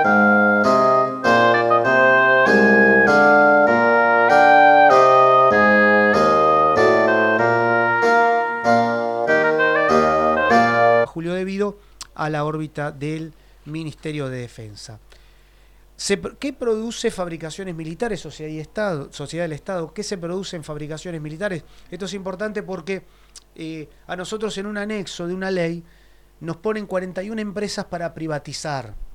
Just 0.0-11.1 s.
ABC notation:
X:1
M:3/4
L:1/16
Q:1/4=98
K:Ablyd
V:1 name="Oboe"
f4 e3 z c2 d e | c4 a4 f4 | B4 g4 e4 | A4 e4 d2 c2 |
B8- B2 z2 | G B c d e3 c d4 |]
V:2 name="Harpsichord"
z4 [CEA]4 [CEA]4 | z4 [A,EA]4 [A,DA]4 | z4 [DB]4 [CEG]4 | z4 [CEA]4 [=A,E^F]4 |
z4 [EF]4 [DF]4 | z4 [B,EG]4 [B,FA]4 |]
V:3 name="Harpsichord" clef=bass
A,,4 C,2 z2 B,,4 | C,4 C,,4 D,4 | B,,4 D,4 C,4 | A,,4 E,,4 =A,,4 |
B,,4 B,2 z2 B,,4 | E,4 E,,4 B,,4 |]
V:4 name="Bassoon" clef=bass
A,,4 C,2 z2 B,,4 | C,4 C,,4 D,4 | B,,4 D,4 C,4 | A,,4 E,,4 =A,,4 |
B,,4 B,2 z2 B,,4 | E,4 E,,4 B,,4 |]